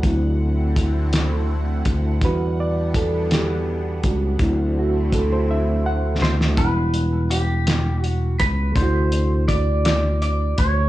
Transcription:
Already playing: F#5
0.03 D2 D3 F#3 A3 C4 E4, kick, closed hi-hat
0.76 kick, closed hi-hat
1.13 snare, closed hi-hat
1.85 D2, kick, closed hi-hat
2.21 E2 E3 G3 B3 D4 F#4 B4, kick, closed hi-hat
2.60 D5
2.94 A4, kick, closed hi-hat
3.31 G4, snare, closed hi-hat
4.03 C#2 G3 D4 F#4, kick, closed hi-hat
4.39 D2 D3 F#3 A3 C4 E4, kick, closed hi-hat
4.79 F#4
5.12 A4, kick, closed hi-hat
5.32 C5
5.51 E5
5.86 F#5
6.21 D2 C5, snare
6.41 snare
6.54 E1 G3 B3 B4, kick, closed hi-hat
6.59 D4 E4
6.64 F#5
6.94 closed hi-hat
7.31 G4, closed hi-hat
7.67 snare, closed hi-hat
8.01 F#4, closed hi-hat
8.40 C#2 B4, kick, closed hi-hat
8.72 D2 C3 A3 C5, kick, closed hi-hat
8.77 D4 E4
8.82 F#4
9.12 closed hi-hat
9.48 D5, kick, closed hi-hat
9.85 D5, snare, closed hi-hat
10.22 D5, closed hi-hat
10.58 D2 C#5, kick, closed hi-hat

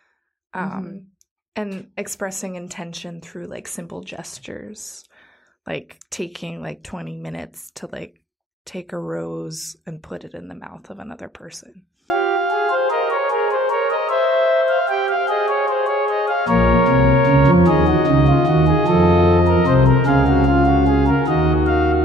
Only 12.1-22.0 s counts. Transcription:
Already playing: F5
12.11 G4
12.51 G#4
12.70 C5
12.91 A#4 D#5
13.11 C#5
13.31 G#4 A#4
13.51 C5
13.70 A#4 C#5
13.91 D#5
14.10 C5 E5
14.69 F5
14.89 G4 G5
15.09 F5
15.29 G#4 D#5
15.49 C#5
15.68 C5
15.87 C#5
16.09 D#5
16.28 F5
16.48 A#1 A#2 A#4 C#5
16.88 C2 C3
17.27 C#2 C#3
17.47 F2 F3
17.67 D#2 D#3 G#4 D#5
17.88 F#4
18.07 C#2 C#3 D#4
18.28 F4
18.47 D#2 D#3 F#4
18.67 G#4
18.87 F2 F3 A4
19.47 A#4
19.67 C2 C3 C5
19.87 A#4
20.06 C#2 C#3 G#4 F5
20.27 F#4
20.46 F4
20.66 F#4
20.87 G#4
21.07 A#4
21.27 D#2 D#3 F#4 D#5
21.67 F5

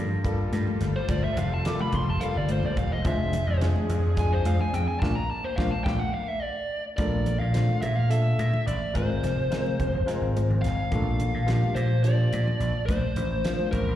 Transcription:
Already playing: G2 G3 F4 A4
0.24 G3 A#3 F4 A4, kick, closed hi-hat
0.53 G2, snare, closed hi-hat, high conga, low conga
0.67 low conga
0.80 G1, snare, closed hi-hat
0.96 C5
1.09 G1 D5, kick, closed hi-hat, high conga
1.24 E5
1.37 F1 F5, closed hi-hat, low conga
1.54 A5
1.65 G3 A#3 F4 A4 D6, snare, closed hi-hat
1.79 B5, high conga
1.92 F1 C6, kick, closed hi-hat, low conga
2.07 F1 A5
2.20 G3 A#3 F4 A4 F5, muted slap bass stroke, closed hi-hat, low conga
2.36 G1 D5
2.49 C5, closed hi-hat, high conga, low conga
2.63 G1 D5, low conga
2.77 E1 F5, kick, closed hi-hat
2.93 D#5
3.04 F1 F3 G#3 D4 F4 G#4 C5 E5, kick, closed hi-hat, high conga
3.33 closed hi-hat, low conga
3.47 F2
3.61 G#3 D4 F4 G#4, snare, closed hi-hat, low conga
3.75 muted slap bass stroke, high conga
3.89 F2, closed hi-hat, low conga
4.16 G#3 D4 F4 G#4 G#5, kick, closed hi-hat, low conga
4.33 C5
4.45 F2 F5, closed hi-hat, high conga, low conga
4.59 G#5, low conga
4.73 F2 G5, closed hi-hat
4.88 G#5
5.00 A#1 A3 A#3 D4 F4 A5, kick, snare, high conga
5.15 A#5
5.30 A5
5.44 C5
5.56 A#1 A#3 D4 F4 F5, kick, snare, high conga
5.71 A5
5.84 A#1 A#3 D4 F4 G5, kick, snare, high conga
6.00 F#5
6.13 F5
6.28 E5
6.42 D5
6.97 A#1 D4 F4 A4 A#4 D5, kick, closed hi-hat, high conga
7.26 closed hi-hat, low conga
7.40 A#2 F5
7.53 A3 D4 F4 C5, snare, closed hi-hat
7.68 muted slap bass stroke, high conga
7.82 A#2 E5, closed hi-hat, low conga
7.96 F5
8.09 A3 D4 F4 A4 E5, closed hi-hat, low conga
8.39 A#2, closed hi-hat, high conga, low conga
8.54 low conga
8.67 A1 D5, closed hi-hat
8.94 G#1 G#3 C4 F4 A#4 C5, kick, closed hi-hat, high conga
9.23 F1, snare, closed hi-hat, low conga
9.50 G#3 C4 F4 A#4, snare, closed hi-hat, low conga
9.67 high conga
9.80 F1, kick, closed hi-hat, low conga
9.93 F1
10.06 G#3 C4 F4 A#4, muted slap bass stroke, snare, closed hi-hat, low conga
10.21 G#1
10.37 closed hi-hat, high conga, low conga
10.50 G#1, low conga
10.62 G#1 F5, snare, closed hi-hat
10.91 A#1 F3 A#3 D4 A4, kick, closed hi-hat, high conga
11.20 closed hi-hat, low conga
11.34 A#2
11.46 F3 A#3 D4 G4, snare, closed hi-hat
11.62 muted slap bass stroke, high conga
11.75 A#2 C5, closed hi-hat, low conga
12.03 F3 A#3 D4 G4 D5, closed hi-hat
12.33 A#2, closed hi-hat, high conga, low conga
12.48 low conga
12.60 A#1, closed hi-hat
12.86 A#1 C5, kick, closed hi-hat, high conga
13.16 A1, closed hi-hat, low conga
13.31 low conga
13.45 F3 A#3 D4 F4, snare, closed hi-hat
13.59 high conga
13.71 A1 A#4, kick, closed hi-hat, low conga
13.87 A1, low conga

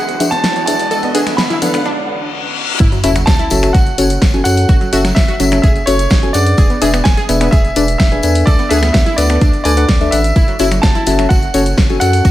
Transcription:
Already playing: E1 E3 G#3 B3 D4 F#4 G#4 F#5, riser
0.09 closed hi-hat, tambourine
0.20 D4 G#4 B4 E5, open hi-hat, tambourine, low conga
0.31 A5, closed hi-hat, high conga
0.44 snare, closed hi-hat, tambourine
0.56 closed hi-hat, tambourine
0.66 E2 D4 G#4 B4 E5 A5, open hi-hat, tambourine
0.79 open hi-hat, tambourine
0.91 D2 D3 C#4 F#4 A4, closed hi-hat, tambourine
1.03 B3, closed hi-hat, high conga
1.15 D2 D4 G#4 A4 B4 F#5, open hi-hat, tambourine
1.27 B3, finger snap, snare, closed hi-hat, tambourine
1.37 D2 B3 B5, snare, closed hi-hat, tambourine
1.50 E4, closed hi-hat, tambourine
1.62 D2 B3 D4 A4 B4 F#5, open hi-hat, tambourine, high conga, low conga
1.74 B3 D4 A4 B4 F#5, finger snap, closed hi-hat, tambourine
1.86 D4, reverse cymbal
2.80 F#1 E4, kick, closed hi-hat, tambourine, sub drop
2.92 F#3, closed hi-hat, tambourine
3.04 F#1 C#4 E4 F#4 A4 E5, open hi-hat, tambourine
3.16 F#3, finger snap, closed hi-hat, tambourine
3.26 F#1 F#3 A5, kick, snare, closed hi-hat, tambourine
3.39 E4, closed hi-hat, tambourine
3.50 F#1 F#3 C#4 F#4 A4 E5, open hi-hat, tambourine
3.63 F#3 C#4 F#4 A4 E5, finger snap, closed hi-hat, tambourine
3.73 F#1 F#4 F#5, kick, closed hi-hat, tambourine
3.86 closed hi-hat, tambourine
3.98 F#1 C#4 F#4 A4 C#5, open hi-hat, tambourine
4.10 closed hi-hat, tambourine
4.22 F#1, kick, snare, closed hi-hat, tambourine
4.34 C#4 F#4 A4 G#5, closed hi-hat, tambourine
4.44 F#2 C#4 F#4 A4 F#5, open hi-hat, tambourine
4.57 open hi-hat, tambourine
4.69 F#1 F#4, kick, closed hi-hat, tambourine
4.81 F#3, closed hi-hat, tambourine
4.93 F#1 C#4 F#4 A4 E5, open hi-hat, tambourine
5.05 F#3, finger snap, snare, closed hi-hat, tambourine
5.15 F#1 F#3 E5, kick, snare, closed hi-hat, tambourine
5.28 F#4, closed hi-hat, tambourine
5.40 F#1 F#3 C#4 F#4 A4 E5, open hi-hat, tambourine
5.52 F#3 C#4 F#4 A4 E5, finger snap, closed hi-hat
5.62 F#1 G#4 E5, kick, closed hi-hat, tambourine
5.76 closed hi-hat, tambourine
5.86 F#1 C#4 F#4 A4 C#5, open hi-hat, tambourine
5.99 closed hi-hat, tambourine
6.10 F#1, kick, snare, closed hi-hat, tambourine
6.23 C#4 F#4 A4 G#5, closed hi-hat, tambourine
6.33 F#2 D4 G#4 B4 D5 F#5, open hi-hat, tambourine
6.46 closed hi-hat
6.57 E1 G#4, kick, closed hi-hat, tambourine
6.70 B3, closed hi-hat, tambourine
6.82 E1 D4 G#4 B4 E5, open hi-hat, tambourine
6.94 B3, finger snap, closed hi-hat, tambourine
7.04 E1 B3 G#5, kick, snare, closed hi-hat, tambourine
7.17 G#4, closed hi-hat, tambourine
7.29 E1 B3 D4 G#4 B4 E5, open hi-hat, tambourine
7.41 B3 D4 G#4 B4 E5, finger snap, closed hi-hat, tambourine
7.51 E1 G#4 E5, kick, closed hi-hat, tambourine
7.64 closed hi-hat, tambourine
7.76 E1 D4 G#4 B4 D5, open hi-hat, tambourine
7.88 closed hi-hat, tambourine
7.98 E1 E5, kick, snare, closed hi-hat, tambourine
8.12 D4 G#4 B4 G#5, closed hi-hat, tambourine
8.23 E2 D4 A4 B4 G#5, open hi-hat, tambourine
8.35 open hi-hat, tambourine
8.46 D2 A4 D5, kick, closed hi-hat, tambourine
8.59 B3, closed hi-hat, tambourine
8.69 D2 D4 G#4 A4 B4 E5 F#5, open hi-hat, tambourine
8.82 B3, finger snap, snare, closed hi-hat, tambourine
8.93 D2 B3 E5, kick, snare, closed hi-hat, tambourine
9.06 E4, closed hi-hat, tambourine
9.16 D2 B3 D4 A4 B4 D5 F#5, open hi-hat, tambourine
9.30 B3 D4 A4 B4 F#5, finger snap, closed hi-hat
9.41 D2 D4, kick, closed hi-hat, tambourine
9.53 closed hi-hat, tambourine
9.64 D2 D4 A4 B4 D5 G#5, open hi-hat, tambourine
9.77 D4 A4 B4 F#5, closed hi-hat, tambourine
9.88 D2, kick, snare, closed hi-hat, tambourine
10.01 D4 A4 B4 E5, closed hi-hat, tambourine
10.11 A1 D4 A4 B4 E5 F#5, open hi-hat, tambourine
10.24 closed hi-hat, tambourine
10.36 F#1 E4, kick, closed hi-hat, tambourine
10.48 F#3, closed hi-hat, tambourine
10.59 F#1 C#4 E4 F#4 A4 E5, open hi-hat, tambourine
10.72 F#3, finger snap, closed hi-hat, tambourine
10.82 F#1 F#3 A5, kick, snare, closed hi-hat, tambourine
10.95 E4, closed hi-hat, tambourine
11.06 F#1 F#3 C#4 F#4 A4 E5, open hi-hat, tambourine
11.19 F#3 C#4 F#4 A4 E5, finger snap, closed hi-hat, tambourine
11.29 F#1 F#4 F#5, kick, closed hi-hat, tambourine
11.42 closed hi-hat, tambourine
11.54 F#1 C#4 F#4 A4 C#5, open hi-hat, tambourine
11.66 closed hi-hat, tambourine
11.77 F#1, kick, snare, closed hi-hat, tambourine
11.89 C#4 F#4 A4 G#5, closed hi-hat, tambourine
12.00 F#2 C#4 F#4 A4 F#5, open hi-hat, tambourine
12.13 open hi-hat, tambourine
12.25 F#1 F#4, kick, closed hi-hat, tambourine

